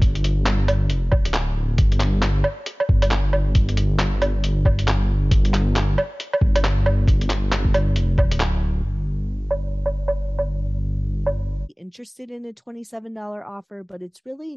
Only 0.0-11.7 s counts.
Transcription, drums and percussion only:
0.02 kick loud
0.02 closed hi-hat medium
0.15 closed hi-hat soft
0.24 closed hi-hat medium
0.46 clap loud
0.46 closed hi-hat medium
0.68 closed hi-hat soft
0.68 low woodblock medium
0.90 closed hi-hat medium
1.12 kick loud
1.12 low woodblock soft
1.25 closed hi-hat medium
1.34 clap loud
1.34 closed hi-hat medium
1.78 kick loud
1.78 closed hi-hat medium
1.92 closed hi-hat soft
2.00 clap medium
2.00 closed hi-hat medium
2.22 clap loud
2.22 closed hi-hat medium
2.44 low woodblock medium
2.66 closed hi-hat medium
2.80 low woodblock medium
2.89 kick loud
3.02 closed hi-hat medium
3.02 low woodblock medium
3.11 clap loud
3.11 closed hi-hat medium
3.33 low woodblock medium
3.55 kick loud
3.55 closed hi-hat medium
3.69 closed hi-hat soft
3.77 closed hi-hat medium
3.99 clap loud
3.99 closed hi-hat medium
4.22 closed hi-hat soft
4.22 low woodblock medium
4.44 closed hi-hat medium
4.65 kick loud
4.65 low woodblock medium
4.79 closed hi-hat medium
4.88 clap loud
4.88 closed hi-hat medium
5.31 kick loud
5.31 closed hi-hat medium
5.45 closed hi-hat soft
5.54 clap medium
5.54 closed hi-hat medium
5.76 clap loud
5.76 closed hi-hat medium
5.98 low woodblock medium
6.20 closed hi-hat medium
6.33 low woodblock medium
6.41 kick loud
6.56 closed hi-hat medium
6.56 low woodblock medium
6.65 clap loud
6.65 closed hi-hat medium
6.86 low woodblock medium
7.08 kick loud
7.08 closed hi-hat medium
7.21 closed hi-hat soft
7.30 clap medium
7.30 closed hi-hat medium
7.52 clap loud
7.52 closed hi-hat medium
7.65 kick medium
7.74 closed hi-hat soft
7.74 low woodblock medium
7.96 closed hi-hat medium
8.18 kick loud
8.18 low woodblock medium
8.31 closed hi-hat medium
8.40 clap loud
8.40 closed hi-hat medium
9.51 low woodblock medium
9.86 low woodblock soft
10.08 low woodblock medium
10.39 low woodblock soft
11.26 low woodblock medium

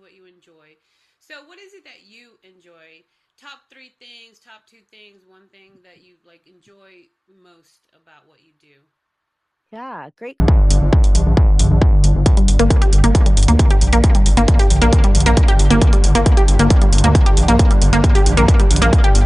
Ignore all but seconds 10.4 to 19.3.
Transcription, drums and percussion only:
10.48 kick loud
10.70 open hi-hat loud
10.93 kick loud
11.04 open hi-hat medium
11.15 open hi-hat loud
11.37 kick loud
11.59 open hi-hat loud
11.82 kick loud
12.04 open hi-hat medium
12.26 kick loud
12.26 closed hi-hat medium
12.37 closed hi-hat medium
12.48 open hi-hat loud
12.59 closed hi-hat soft
12.70 kick loud
12.70 closed hi-hat medium
12.82 closed hi-hat medium
12.93 open hi-hat loud
13.04 closed hi-hat medium
13.15 kick loud
13.15 closed hi-hat medium
13.26 closed hi-hat medium
13.37 open hi-hat loud
13.43 closed hi-hat medium
13.48 closed hi-hat medium
13.59 kick loud
13.59 closed hi-hat medium
13.70 closed hi-hat medium
13.81 open hi-hat loud
13.93 closed hi-hat medium
14.04 kick loud
14.04 closed hi-hat medium
14.15 closed hi-hat medium
14.26 open hi-hat loud
14.37 closed hi-hat medium
14.48 kick loud
14.48 closed hi-hat medium
14.59 open hi-hat medium
14.70 open hi-hat loud
14.82 closed hi-hat medium
14.93 kick loud
14.93 closed hi-hat medium
15.04 closed hi-hat medium
15.15 open hi-hat loud
15.20 closed hi-hat medium
15.26 closed hi-hat medium
15.37 kick loud
15.37 closed hi-hat medium
15.48 closed hi-hat medium
15.59 open hi-hat loud
15.71 closed hi-hat medium
15.82 kick loud
15.82 closed hi-hat medium
15.93 closed hi-hat medium
16.04 open hi-hat loud
16.15 closed hi-hat medium
16.26 kick loud
16.26 closed hi-hat medium
16.37 closed hi-hat medium
16.48 open hi-hat loud
16.59 closed hi-hat medium
16.70 kick loud
16.70 closed hi-hat medium
16.82 closed hi-hat medium
16.93 open hi-hat loud
16.98 closed hi-hat medium
17.04 closed hi-hat medium
17.15 kick loud
17.15 closed hi-hat medium
17.26 closed hi-hat medium
17.37 open hi-hat loud
17.48 closed hi-hat medium
17.59 kick loud
17.59 closed hi-hat medium
17.71 closed hi-hat soft
17.82 open hi-hat loud
17.93 closed hi-hat soft
18.04 kick loud
18.04 closed hi-hat medium
18.15 open hi-hat medium
18.26 open hi-hat loud
18.37 closed hi-hat medium
18.48 kick loud
18.48 closed hi-hat medium
18.60 closed hi-hat soft
18.71 open hi-hat loud
18.76 closed hi-hat medium
18.82 closed hi-hat medium
18.93 kick loud
18.93 closed hi-hat medium
19.04 closed hi-hat medium
19.15 open hi-hat loud

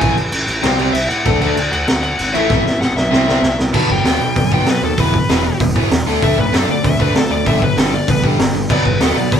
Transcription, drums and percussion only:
0.01 kick loud
0.01 crash medium
0.17 crash medium
0.32 crash medium
0.48 crash medium
0.63 snare loud
0.63 crash medium
0.79 crash medium
0.95 crash medium
1.11 crash medium
1.25 kick loud
1.25 crash medium
1.41 crash medium
1.57 crash medium
1.73 crash medium
1.88 snare loud
1.88 crash medium
2.03 crash medium
2.19 crash medium
2.35 crash medium
2.50 kick loud
2.50 snare medium
2.66 snare medium
2.81 snare medium
2.96 snare medium
3.13 snare medium
3.28 snare medium
3.43 snare loud
3.59 snare medium
3.74 kick loud
3.74 crash loud
3.90 kick medium
4.05 snare loud
4.05 open hi-hat medium
4.36 kick loud
4.36 open hi-hat medium
4.52 kick medium
4.66 snare loud
4.66 open hi-hat medium
4.97 kick loud
4.97 open hi-hat medium
5.14 kick medium
5.29 snare loud
5.29 open hi-hat medium
5.60 kick loud
5.60 open hi-hat medium
5.76 kick medium
5.91 snare loud
5.91 open hi-hat medium
6.22 kick loud
6.22 open hi-hat medium
6.38 kick medium
6.54 snare loud
6.54 open hi-hat medium
6.85 kick loud
6.85 open hi-hat medium
7.00 kick medium
7.15 snare loud
7.15 open hi-hat medium
7.46 kick loud
7.46 open hi-hat medium
7.62 kick medium
7.78 snare loud
7.78 open hi-hat medium
8.08 kick loud
8.08 open hi-hat medium
8.24 kick medium
8.39 snare loud
8.39 open hi-hat medium
8.70 kick loud
8.70 crash loud
8.85 kick medium
9.00 snare loud
9.00 open hi-hat medium
9.32 kick loud
9.32 open hi-hat medium

